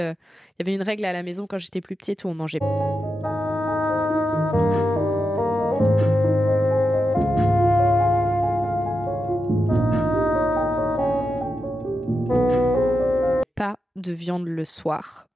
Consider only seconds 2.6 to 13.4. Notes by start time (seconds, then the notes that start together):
Already playing: G#2 D#3 C#4 D#4
2.60 C5
2.80 G#5
3.03 D#5
3.23 D#4 G#5
3.46 D#5
3.67 G#5
3.89 C5
4.10 D#4
4.33 D#3
4.52 G2 A#3
4.75 G3
4.96 G3 D#4
5.17 D#5
5.37 A#3 A#5
5.59 D#5
5.72 C#4
5.79 G#2 C4
6.01 D#3
6.24 D#4
6.46 D#5
6.71 G#5
6.93 D#5
7.14 C#2 F4
7.37 G#2
7.58 F4
7.79 C#5
8.00 G#5
8.21 F5
8.43 G#5
8.64 F5
8.86 G#5
9.07 C#5
9.29 F4
9.49 G#2
9.69 A#1 D#4
9.92 A#2
10.13 G4
10.35 C#5
10.57 G5
10.78 C#5
10.97 C#4 G5
11.21 C#5
11.41 G5
11.63 C#5
11.85 G4
12.08 A#2
12.29 B1 B3
12.53 B2
12.75 C4 G#4
12.99 D5
13.23 F5